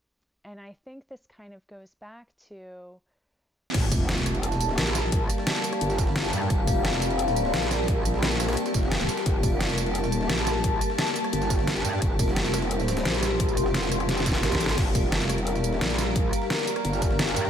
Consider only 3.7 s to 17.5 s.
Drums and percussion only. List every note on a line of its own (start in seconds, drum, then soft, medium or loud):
3.74 kick loud
3.74 closed hi-hat loud
3.74 closed hi-hat medium
3.74 crash loud
3.92 kick loud
3.92 closed hi-hat medium
3.92 open hi-hat medium
3.92 tambourine medium
4.09 snare loud
4.09 closed hi-hat loud
4.09 closed hi-hat medium
4.17 snare medium
4.17 tambourine soft
4.26 cross-stick soft
4.26 closed hi-hat medium
4.26 tambourine medium
4.35 closed hi-hat soft
4.43 closed hi-hat medium
4.52 snare medium
4.52 tambourine soft
4.61 closed hi-hat medium
4.61 tambourine medium
4.69 snare soft
4.78 snare loud
4.78 closed hi-hat loud
4.78 closed hi-hat medium
4.86 snare soft
4.86 tambourine soft
4.95 snare soft
4.95 snare medium
4.95 closed hi-hat medium
4.95 tambourine medium
5.12 kick loud
5.12 closed hi-hat loud
5.12 closed hi-hat medium
5.30 closed hi-hat medium
5.30 tambourine medium
5.38 snare soft
5.47 snare loud
5.47 closed hi-hat medium
5.55 tambourine soft
5.64 closed hi-hat medium
5.64 tambourine medium
5.73 cross-stick medium
5.73 closed hi-hat soft
5.81 closed hi-hat medium
5.90 snare medium
5.90 tambourine soft
5.98 kick loud
5.98 snare medium
5.98 closed hi-hat medium
5.98 tambourine medium
6.07 snare medium
6.16 snare loud
6.16 closed hi-hat loud
6.16 closed hi-hat medium
6.24 snare soft
6.24 tambourine soft
6.33 snare soft
6.33 closed hi-hat medium
6.33 tambourine medium
6.42 snare medium
6.50 kick loud
6.50 closed hi-hat medium
6.67 kick loud
6.67 closed hi-hat medium
6.67 open hi-hat medium
6.67 tambourine medium
6.85 snare loud
6.85 closed hi-hat medium
6.93 snare medium
6.93 tambourine soft
7.02 closed hi-hat medium
7.02 tambourine medium
7.11 closed hi-hat soft
7.19 closed hi-hat medium
7.28 snare medium
7.28 tambourine soft
7.36 closed hi-hat medium
7.36 tambourine medium
7.45 snare soft
7.54 snare loud
7.54 closed hi-hat medium
7.62 snare soft
7.62 tambourine soft
7.71 snare soft
7.71 closed hi-hat medium
7.71 tambourine medium
7.88 kick loud
7.88 closed hi-hat medium
8.05 closed hi-hat medium
8.05 tambourine medium
8.14 snare soft
8.23 snare loud
8.23 closed hi-hat medium
8.31 closed hi-hat soft
8.31 tambourine soft
8.40 cross-stick soft
8.40 snare loud
8.40 closed hi-hat medium
8.40 tambourine medium
8.48 cross-stick medium
8.48 snare medium
8.48 closed hi-hat soft
8.48 closed hi-hat medium
8.53 snare medium
8.53 closed hi-hat medium
8.57 closed hi-hat medium
8.66 snare medium
8.66 closed hi-hat soft
8.66 tambourine soft
8.74 kick loud
8.74 snare soft
8.74 closed hi-hat medium
8.74 tambourine medium
8.83 snare soft
8.92 snare loud
8.92 closed hi-hat medium
9.00 snare soft
9.00 tambourine soft
9.09 snare loud
9.09 closed hi-hat medium
9.09 tambourine medium
9.17 snare loud
9.17 closed hi-hat medium
9.26 kick loud
9.26 closed hi-hat medium
9.43 kick loud
9.43 closed hi-hat medium
9.43 open hi-hat medium
9.43 tambourine medium
9.61 snare loud
9.61 closed hi-hat medium
9.69 snare medium
9.69 tambourine soft
9.78 cross-stick soft
9.78 closed hi-hat medium
9.78 tambourine medium
9.86 closed hi-hat soft
9.95 closed hi-hat medium
10.04 snare medium
10.04 tambourine soft
10.12 closed hi-hat medium
10.12 tambourine medium
10.21 snare soft
10.29 snare loud
10.29 closed hi-hat medium
10.38 snare soft
10.38 tambourine soft
10.47 snare soft
10.47 closed hi-hat medium
10.47 tambourine medium
10.64 kick loud
10.64 closed hi-hat loud
10.64 closed hi-hat medium
10.81 closed hi-hat medium
10.81 tambourine medium
10.90 snare soft
10.98 snare loud
10.98 closed hi-hat medium
11.07 tambourine soft
11.16 closed hi-hat medium
11.16 tambourine medium
11.24 cross-stick medium
11.24 closed hi-hat soft
11.33 closed hi-hat medium
11.42 snare medium
11.42 tambourine soft
11.50 kick loud
11.50 snare soft
11.50 closed hi-hat medium
11.50 tambourine medium
11.59 snare soft
11.67 snare loud
11.67 closed hi-hat medium
11.76 snare soft
11.76 tambourine soft
11.85 snare soft
11.85 closed hi-hat medium
11.85 tambourine medium
11.93 snare medium
12.02 kick loud
12.02 closed hi-hat loud
12.02 closed hi-hat medium
12.19 kick loud
12.19 closed hi-hat medium
12.19 open hi-hat medium
12.19 tambourine medium
12.28 snare soft
12.36 snare loud
12.36 closed hi-hat medium
12.45 snare medium
12.45 tambourine soft
12.54 cross-stick soft
12.54 snare loud
12.54 closed hi-hat medium
12.54 tambourine medium
12.62 snare soft
12.62 closed hi-hat soft
12.71 closed hi-hat medium
12.80 snare medium
12.80 tambourine soft
12.88 snare loud
12.88 closed hi-hat medium
12.88 tambourine medium
12.97 snare loud
12.97 closed hi-hat medium
13.05 snare loud
13.05 closed hi-hat loud
13.05 closed hi-hat medium
13.14 snare soft
13.14 tambourine soft
13.23 snare soft
13.23 closed hi-hat medium
13.23 tambourine medium
13.40 kick loud
13.40 closed hi-hat loud
13.40 closed hi-hat medium
13.48 tambourine soft
13.57 closed hi-hat medium
13.57 tambourine medium
13.66 snare soft
13.74 snare loud
13.74 closed hi-hat loud
13.74 closed hi-hat medium
13.83 tambourine soft
13.92 cross-stick soft
13.92 closed hi-hat medium
13.92 tambourine medium
14.00 cross-stick medium
14.00 closed hi-hat soft
14.09 snare medium
14.09 closed hi-hat loud
14.09 closed hi-hat medium
14.17 snare medium
14.17 closed hi-hat soft
14.17 tambourine soft
14.26 kick loud
14.26 snare loud
14.26 closed hi-hat medium
14.26 tambourine medium
14.32 snare medium
14.35 snare loud
14.35 closed hi-hat medium
14.43 snare medium
14.43 snare loud
14.43 closed hi-hat medium
14.52 kick medium
14.52 snare loud
14.52 closed hi-hat soft
14.52 closed hi-hat medium
14.52 tambourine soft
14.55 snare loud
14.60 snare loud
14.60 closed hi-hat medium
14.60 tambourine medium
14.66 snare loud
14.69 snare loud
14.69 closed hi-hat medium
14.78 kick loud
14.78 closed hi-hat loud
14.78 closed hi-hat medium
14.78 crash medium
14.95 kick loud
14.95 closed hi-hat medium
14.95 open hi-hat medium
14.95 tambourine medium
15.12 snare loud
15.12 closed hi-hat medium
15.21 snare medium
15.21 tambourine soft
15.29 cross-stick medium
15.29 closed hi-hat medium
15.29 tambourine medium
15.38 closed hi-hat soft
15.47 closed hi-hat medium
15.55 snare medium
15.55 tambourine soft
15.64 closed hi-hat medium
15.64 tambourine medium
15.73 snare soft
15.81 snare loud
15.81 closed hi-hat loud
15.81 closed hi-hat medium
15.90 snare soft
15.90 tambourine soft
15.98 snare soft
15.98 closed hi-hat medium
15.98 open hi-hat medium
15.98 tambourine medium
16.16 kick loud
16.16 closed hi-hat medium
16.33 closed hi-hat medium
16.33 tambourine medium
16.42 snare soft
16.50 snare loud
16.50 closed hi-hat medium
16.59 tambourine soft
16.67 closed hi-hat medium
16.67 tambourine medium
16.76 cross-stick medium
16.76 closed hi-hat soft
16.85 closed hi-hat medium
16.93 snare medium
16.93 tambourine soft
17.02 kick loud
17.02 snare soft
17.02 closed hi-hat medium
17.02 tambourine medium
17.11 snare soft
17.19 snare loud
17.19 closed hi-hat medium
17.28 snare soft
17.28 tambourine soft
17.36 snare soft
17.36 closed hi-hat medium
17.36 open hi-hat medium
17.36 tambourine medium
17.45 snare medium